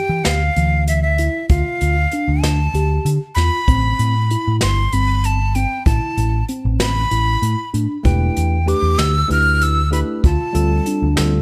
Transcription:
0.00 0.39 G4 medium
0.00 0.26 G5 medium
0.09 0.21 E3 medium
0.24 0.49 D2 medium
0.24 0.87 F5 medium
0.24 snare medium
0.24 closed hi-hat medium
0.56 1.28 D2 medium
0.56 1.02 E3 medium
0.56 closed hi-hat medium
0.87 1.02 E5 medium
0.87 closed hi-hat medium
1.03 1.46 E5 medium
1.18 1.41 E4 medium
1.18 closed hi-hat medium
1.49 1.62 D2 medium
1.49 1.96 F4 medium
1.49 2.43 F5 medium
1.49 kick loud
1.49 closed hi-hat medium
1.81 2.05 D2 medium
1.81 closed hi-hat medium
2.12 2.58 D4 medium
2.12 closed hi-hat medium
2.28 2.40 D2 medium
2.42 2.67 D2 loud
2.42 3.09 A5 medium
2.42 snare medium
2.42 closed hi-hat medium
2.74 2.98 D2 medium
2.74 3.20 G4 medium
2.74 closed hi-hat medium
3.05 3.17 D3 medium
3.05 closed hi-hat medium
3.35 3.48 E2 medium
3.35 3.60 F4 medium
3.35 4.57 B5 loud
3.35 snare soft
3.35 closed hi-hat medium
3.68 3.92 A1 loud
3.68 4.14 C4 medium
3.68 kick loud
3.68 closed hi-hat medium
3.99 4.35 A2 medium
3.99 closed hi-hat medium
4.30 4.76 E4 medium
4.30 closed hi-hat medium
4.47 4.59 A2 medium
4.61 4.86 G1 medium
4.61 4.95 C6 loud
4.61 snare loud
4.61 closed hi-hat medium
4.92 5.64 G1 medium
4.92 5.39 C4 medium
4.92 5.27 B5 loud
4.92 closed hi-hat medium
5.24 5.57 A5 medium
5.24 closed hi-hat medium
5.55 5.78 C4 medium
5.55 5.86 G5 medium
5.55 closed hi-hat medium
5.86 5.98 A1 medium
5.86 6.32 E4 medium
5.86 6.45 A5 medium
5.86 kick loud
5.86 closed hi-hat medium
6.18 6.41 A1 medium
6.18 closed hi-hat medium
6.48 6.94 C4 medium
6.48 closed hi-hat medium
6.65 6.77 A1 medium
6.80 7.04 A1 loud
6.80 7.70 B5 loud
6.80 snare loud
6.80 closed hi-hat medium
7.11 7.35 A1 medium
7.11 7.57 E4 medium
7.11 closed hi-hat medium
7.42 7.54 A2 medium
7.42 closed hi-hat medium
7.74 7.86 A2 medium
7.74 7.96 D4 medium
7.74 closed hi-hat medium
8.03 8.29 E1 loud
8.03 8.56 A3 medium
8.03 8.57 D4 medium
8.03 8.50 E4 medium
8.03 8.57 G4 medium
8.03 8.57 B4 medium
8.03 8.70 G5 medium
8.03 kick loud
8.03 closed hi-hat medium
8.36 8.73 E2 medium
8.36 closed hi-hat medium
8.66 9.19 A3 medium
8.66 9.19 D4 medium
8.66 9.13 G4 medium
8.66 9.20 G4 medium
8.66 9.20 B4 medium
8.66 9.00 D6 medium
8.66 closed hi-hat medium
8.82 8.95 E2 medium
8.98 9.22 D2 medium
8.98 9.30 E6 loud
8.98 snare loud
8.98 closed hi-hat medium
9.28 10.02 D2 medium
9.28 9.81 A3 medium
9.28 9.81 D4 medium
9.28 9.76 E4 medium
9.28 9.81 G4 medium
9.28 9.82 B4 medium
9.28 9.64 F6 loud
9.28 closed hi-hat medium
9.61 9.92 E6 loud
9.61 closed hi-hat medium
9.91 10.23 A3 medium
9.91 10.23 D4 medium
9.91 10.16 E4 medium
9.91 10.24 G4 medium
9.91 10.24 B4 medium
9.91 10.00 B5 medium
9.91 closed hi-hat medium
10.24 10.36 D2 medium
10.24 10.70 F4 medium
10.24 11.14 A5 medium
10.24 kick medium
10.24 closed hi-hat medium
10.53 10.79 D2 medium
10.53 11.06 G3 medium
10.53 11.06 C4 medium
10.53 11.07 F4 medium
10.53 11.07 A4 medium
10.53 closed hi-hat medium
10.86 11.32 D4 medium
10.86 closed hi-hat medium
11.02 11.14 D2 medium
11.16 11.41 D2 medium
11.16 11.41 G3 medium
11.16 11.41 C4 medium
11.16 11.41 F4 medium
11.16 11.41 A4 medium
11.16 snare loud
11.16 closed hi-hat medium

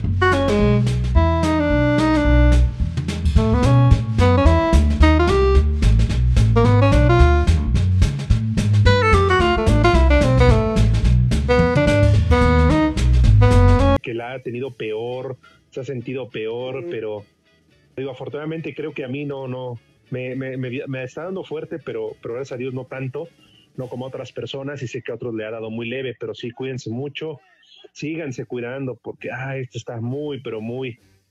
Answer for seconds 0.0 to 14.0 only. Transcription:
0.04 0.57 F#1 medium
0.04 brush sweep soft
0.22 0.35 F#4 medium
0.32 0.51 C#4 medium
0.32 snare medium
0.32 hi-hat pedal soft
0.48 0.77 G#3 medium
0.48 snare medium
0.48 ride medium
0.59 1.12 B1 medium
0.59 brush sweep soft
0.86 snare medium
0.86 hi-hat pedal soft
1.04 snare soft
1.14 1.67 E2 medium
1.14 1.45 E4 medium
1.14 brush sweep soft
1.43 1.61 D#4 medium
1.43 snare medium
1.43 hi-hat pedal soft
1.60 2.01 D4 medium
1.70 2.22 B1 medium
1.70 brush sweep soft
1.98 2.18 D#4 medium
1.98 snare soft
1.98 hi-hat pedal soft
2.14 2.54 D4 medium
2.14 snare soft
2.25 2.66 B1 medium
2.25 brush sweep soft
2.52 snare soft
2.52 hi-hat pedal medium
2.69 muted upright bass stroke soft
2.80 3.32 E2 medium
2.97 mid tom soft
3.08 snare soft
3.08 hi-hat pedal soft
3.24 kick medium
3.24 crash medium
3.35 3.62 A2 medium
3.35 3.55 A3 medium
3.35 brush sweep soft
3.35 snare soft
3.52 3.67 B3 medium
3.52 kick soft
3.62 3.89 B2 medium
3.62 3.92 C#4 medium
3.62 snare medium
3.62 hi-hat pedal medium
3.91 4.17 A2 medium
3.91 brush sweep soft
3.91 snare soft
4.18 4.44 F#2 medium
4.18 4.35 B3 medium
4.18 snare medium
4.18 hi-hat pedal soft
4.37 4.48 C#4 medium
4.45 4.60 E2 medium
4.45 4.73 E4 medium
4.45 brush sweep soft
4.45 snare soft
4.63 muted upright bass stroke soft
4.73 4.99 D2 medium
4.73 snare medium
4.73 hi-hat pedal medium
4.90 snare soft
5.00 5.27 D#2 medium
5.00 5.17 D#4 medium
5.00 brush sweep soft
5.00 snare soft
5.19 5.31 F4 medium
5.27 5.54 C2 medium
5.27 5.56 G4 medium
5.27 snare medium
5.27 hi-hat pedal soft
5.55 5.82 D2 medium
5.55 brush sweep soft
5.55 snare soft
5.82 6.08 A1 medium
5.82 snare medium
5.82 hi-hat pedal soft
5.99 snare soft
6.09 6.36 B1 medium
6.09 brush sweep soft
6.09 snare soft
6.36 6.64 A1 medium
6.36 snare medium
6.36 hi-hat pedal medium
6.56 6.67 A#3 medium
6.64 6.91 G#1 medium
6.64 6.81 B3 medium
6.64 brush sweep soft
6.64 snare soft
6.81 6.94 C#4 medium
6.92 7.19 B1 medium
6.92 7.09 D4 medium
6.92 snare medium
6.92 hi-hat pedal medium
7.09 7.45 F4 medium
7.19 7.46 D2 medium
7.19 brush sweep soft
7.19 snare soft
7.47 7.56 E2 medium
7.47 snare medium
7.47 hi-hat pedal soft
7.56 7.65 D2 soft
7.65 7.74 B1 medium
7.74 8.01 F#2 medium
7.74 brush sweep soft
7.74 snare soft
8.01 8.29 C#3 medium
8.01 snare medium
8.01 hi-hat pedal medium
8.19 snare soft
8.30 8.56 A2 medium
8.30 brush sweep soft
8.30 snare soft
8.57 8.84 G#2 medium
8.57 snare medium
8.57 hi-hat pedal soft
8.73 snare soft
8.85 9.11 G2 medium
8.85 9.04 B4 medium
8.85 brush sweep soft
8.85 snare soft
9.02 9.15 A4 medium
9.12 9.38 F2 medium
9.12 9.29 G4 medium
9.12 snare medium
9.12 hi-hat pedal soft
9.29 9.42 F#4 medium
9.29 snare soft
9.39 9.55 D2 medium
9.39 9.57 F4 medium
9.39 brush sweep soft
9.39 snare soft
9.56 9.71 A3 medium
9.56 muted upright bass stroke soft
9.66 9.93 A1 medium
9.66 9.83 D4 medium
9.66 snare medium
9.66 hi-hat pedal medium
9.83 9.96 F4 loud
9.83 snare soft
9.93 10.21 C2 medium
9.93 10.10 E4 medium
9.93 brush sweep medium
9.93 snare soft
10.10 10.25 D4 medium
10.21 10.48 B1 medium
10.21 10.39 C4 medium
10.21 snare medium
10.21 hi-hat pedal soft
10.37 10.53 B3 medium
10.37 kick soft
10.37 snare soft
10.48 10.64 G1 medium
10.48 10.78 A3 medium
10.48 brush sweep soft
10.48 snare soft
10.65 muted upright bass stroke soft
10.76 11.02 A1 medium
10.76 snare medium
10.76 hi-hat pedal soft
10.93 snare soft
11.03 11.30 B1 medium
11.03 brush sweep soft
11.03 snare soft
11.31 11.57 C#2 medium
11.31 snare medium
11.31 hi-hat pedal medium
11.49 11.74 B3 medium
11.58 11.85 E2 medium
11.58 high tom soft
11.75 11.86 D4 medium
11.75 mid tom medium
11.86 12.13 G#2 medium
11.86 12.08 D4 medium
11.86 snare soft
11.86 hi-hat pedal medium
12.02 kick medium
12.02 crash medium
12.13 12.40 E2 medium
12.13 brush sweep soft
12.13 snare soft
12.30 12.72 B3 medium
12.30 kick medium
12.30 ride medium
12.41 12.68 D#2 medium
12.41 hi-hat pedal soft
12.58 snare soft
12.69 12.95 C#2 medium
12.69 12.86 D#4 medium
12.69 brush sweep soft
12.69 snare soft
12.96 13.23 B1 medium
12.96 snare medium
12.96 hi-hat pedal soft
13.13 snare soft
13.24 13.51 G#1 medium
13.24 brush sweep soft
13.24 snare soft
13.42 13.82 B3 medium
13.51 13.78 F#1 medium
13.51 snare medium
13.51 hi-hat pedal medium
13.68 snare soft
13.79 13.97 F1 medium
13.79 13.97 C#4 medium
13.79 brush sweep soft
13.79 snare soft

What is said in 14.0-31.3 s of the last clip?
que la ha tenido peor, se ha sentido peor, pero digo, afortunadamente creo que a mí no, no, me, me, me, me está dando fuerte, pero, pero gracias a Dios no tanto, no como otras personas, y sé que a otros le ha dado muy leve, pero sí, cuídense mucho, síganse cuidando, porque, ay, esto está muy, pero muy,